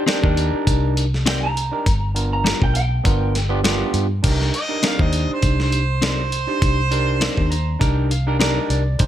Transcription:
0.00 0.94 G4 loud
0.07 0.26 C4 medium
0.07 0.19 D4 loud
0.07 0.26 D#4 medium
0.07 0.19 D#4 medium
0.07 0.19 G4 medium
0.07 0.27 A#4 loud
0.07 0.19 C5 loud
0.07 0.27 D5 medium
0.07 snare loud
0.07 closed hi-hat medium
0.23 0.49 D#2 medium
0.23 1.04 D4 medium
0.23 1.04 D#4 medium
0.23 1.05 G4 medium
0.23 1.05 A#4 loud
0.23 kick medium
0.37 closed hi-hat medium
0.53 muted fingered electric bass stroke soft
0.67 1.70 C2 loud
0.67 kick medium
0.67 closed hi-hat medium
0.97 closed hi-hat medium
1.14 snare soft
1.26 1.45 C4 medium
1.26 1.46 D#4 medium
1.26 1.46 A#4 medium
1.26 1.46 D5 medium
1.26 1.43 G5 loud
1.26 snare loud
1.26 closed hi-hat medium
1.43 2.30 A#5 medium
1.57 closed hi-hat medium
1.71 1.86 D4 medium
1.71 1.86 D#4 medium
1.71 1.86 G4 medium
1.71 1.87 A#4 medium
1.86 2.52 G1 loud
1.86 kick loud
1.86 closed hi-hat medium
2.14 2.76 B3 medium
2.14 2.77 D4 medium
2.14 2.77 F4 medium
2.14 2.77 A#4 medium
2.14 closed hi-hat medium
2.33 2.62 A#5 medium
2.44 2.64 G3 medium
2.44 2.65 B3 medium
2.44 2.65 F4 medium
2.44 2.65 A#4 medium
2.44 snare loud
2.44 closed hi-hat medium
2.62 2.99 B1 medium
2.62 2.75 G5 loud
2.62 kick medium
2.75 3.92 G5 loud
2.75 closed hi-hat medium
3.04 3.83 G1 medium
3.04 3.35 B3 medium
3.04 3.35 D4 medium
3.04 3.36 F4 medium
3.04 3.36 A#4 medium
3.04 kick medium
3.04 closed hi-hat medium
3.35 snare soft
3.35 closed hi-hat medium
3.49 3.60 B3 loud
3.49 3.60 D4 loud
3.49 3.60 F4 medium
3.49 3.60 G4 loud
3.63 3.84 G3 medium
3.63 4.06 B3 medium
3.63 3.84 B3 medium
3.63 4.06 D4 medium
3.63 4.06 F4 medium
3.63 3.84 F4 medium
3.63 4.06 G4 loud
3.63 3.84 A#4 medium
3.63 snare loud
3.63 closed hi-hat medium
3.94 4.20 G2 medium
3.94 closed hi-hat medium
4.23 4.50 C2 medium
4.23 4.54 D4 medium
4.23 4.54 D#4 medium
4.23 4.55 G4 medium
4.23 4.55 A#4 medium
4.23 kick loud
4.23 closed hi-hat medium
4.23 crash loud
4.41 snare soft
4.54 4.84 D#5 loud
4.54 closed hi-hat medium
4.69 4.79 D4 medium
4.69 4.79 D#4 medium
4.69 4.79 G4 medium
4.69 4.79 A#4 medium
4.82 5.02 C4 medium
4.82 4.94 D4 medium
4.82 4.94 D#4 medium
4.82 5.03 D#4 medium
4.82 4.95 G4 medium
4.82 4.95 A#4 medium
4.82 5.03 A#4 medium
4.82 5.03 D5 medium
4.82 snare loud
4.82 closed hi-hat medium
4.87 5.04 F5 medium
4.99 5.25 D#2 medium
4.99 5.80 D4 medium
4.99 5.80 D#4 medium
4.99 5.80 G4 medium
4.99 5.80 C5 medium
4.99 kick medium
5.03 5.30 D#5 medium
5.13 closed hi-hat medium
5.29 muted fingered electric bass stroke soft
5.33 5.61 C5 medium
5.42 6.46 C2 loud
5.42 kick medium
5.42 closed hi-hat medium
5.60 6.03 C5 medium
5.60 snare soft
5.72 closed hi-hat medium
6.02 6.21 C4 medium
6.02 6.22 D#4 medium
6.02 6.22 A#4 medium
6.02 6.22 D5 medium
6.02 snare loud
6.02 closed hi-hat medium
6.06 7.79 C5 loud
6.32 closed hi-hat medium
6.47 6.78 D4 medium
6.47 6.79 D#4 medium
6.47 6.79 G4 medium
6.47 6.79 C5 medium
6.62 7.27 C2 medium
6.62 kick loud
6.62 closed hi-hat medium
6.91 7.52 D4 medium
6.91 7.53 D#4 medium
6.91 7.53 G4 medium
6.91 7.53 A#4 medium
6.91 closed hi-hat medium
7.21 7.40 C4 medium
7.21 7.41 D#4 medium
7.21 7.41 A#4 medium
7.21 7.41 D5 loud
7.21 snare loud
7.21 closed hi-hat medium
7.37 7.75 D#2 medium
7.37 kick medium
7.51 7.79 A#5 medium
7.51 closed hi-hat medium
7.79 8.58 C2 loud
7.79 8.11 D4 medium
7.79 8.11 D#4 medium
7.79 8.11 G4 medium
7.79 8.11 A#4 loud
7.79 8.08 G5 medium
7.79 kick medium
7.79 closed hi-hat medium
8.11 8.39 F5 medium
8.11 closed hi-hat medium
8.27 8.36 D4 medium
8.27 8.36 D#4 medium
8.27 8.37 G4 medium
8.27 8.37 A#4 loud
8.40 8.59 C4 medium
8.40 8.82 D4 medium
8.40 8.82 D#4 medium
8.40 8.59 D#4 medium
8.40 8.82 G4 medium
8.40 8.82 A#4 loud
8.40 8.60 A#4 medium
8.40 8.60 D5 medium
8.40 8.68 D#5 medium
8.40 snare loud
8.40 closed hi-hat medium
8.70 8.96 C2 medium
8.70 8.98 D5 medium
8.70 closed hi-hat medium
8.99 9.08 C2 medium
8.99 9.08 D4 medium
8.99 9.08 D#4 medium
8.99 9.08 G4 medium
8.99 9.08 C5 medium
8.99 kick loud
8.99 closed hi-hat medium

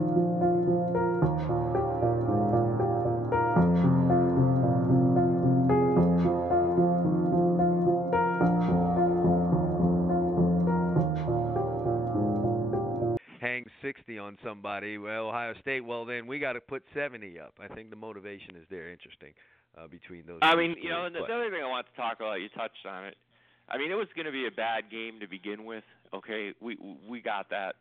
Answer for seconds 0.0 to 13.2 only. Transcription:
0.00 1.16 A#2 medium
0.00 0.15 D#3 soft
0.00 0.16 F3 soft
0.00 0.41 F4 soft
0.16 0.58 F3 soft
0.41 0.84 F4 soft
0.67 1.10 F3 soft
0.95 1.21 A#4 medium
1.22 3.53 D#2 medium
1.49 1.91 A#2 soft
1.75 2.16 G4 soft
2.02 2.43 A#2 soft
2.28 2.53 G#2 soft
2.53 2.94 A#2 soft
2.80 3.21 G4 soft
3.05 3.46 A#2 soft
3.32 3.57 A#4 medium
3.56 5.93 F2 medium
3.83 4.25 C3 soft
4.10 4.52 F4 soft
4.37 4.79 C3 soft
4.63 4.89 A#2 soft
4.89 5.33 C3 soft
5.16 5.60 F4 soft
5.43 5.87 C3 soft
5.69 5.97 G#4 medium
5.97 8.36 F2 medium
6.25 6.68 F3 soft
6.51 6.94 F4 soft
6.77 7.21 F3 soft
7.05 7.32 D#3 soft
7.32 7.76 F3 soft
7.59 8.02 F4 soft
7.86 8.30 F3 soft
8.13 8.40 A#4 medium
8.41 10.92 A#1 medium
8.68 9.12 F2 soft
8.97 9.40 F4 soft
9.24 9.68 F2 soft
9.52 9.80 D#2 soft
9.80 10.25 F2 soft
10.09 10.55 F4 soft
10.37 10.84 F2 soft
10.67 10.96 A#4 soft
10.96 13.17 D#2 soft
11.27 11.74 A#2 soft
11.56 12.03 G4 soft
11.85 12.32 A#2 soft
12.14 12.43 G#2 soft
12.44 12.90 A#2 soft
12.73 13.17 G4 soft
13.01 13.17 A#2 soft

